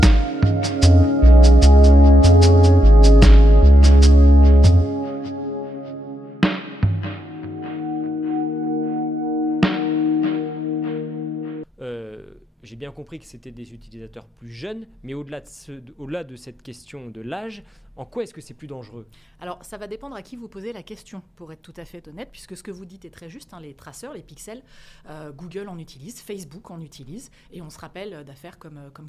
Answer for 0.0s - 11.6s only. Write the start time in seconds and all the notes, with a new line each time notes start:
Already playing: C#4 D#4 G#4 A#4 D#5 F5
0.03 kick, snare, cabasa
0.43 mid tom
0.64 cabasa
0.82 F2, cabasa
1.22 B1
1.44 cabasa
1.62 C#2, cabasa
1.84 cabasa
2.24 F2, cabasa
2.42 cabasa
2.64 cabasa
2.83 G#1
3.04 cabasa
3.22 kick, snare, cabasa
3.62 C#2
3.84 cabasa
4.02 cabasa
4.64 F2, mid tom, cabasa
4.82 D#4
5.36 A#4 F#5
6.43 snare
6.83 mid tom
9.63 snare
11.22 C#4
11.34 G#4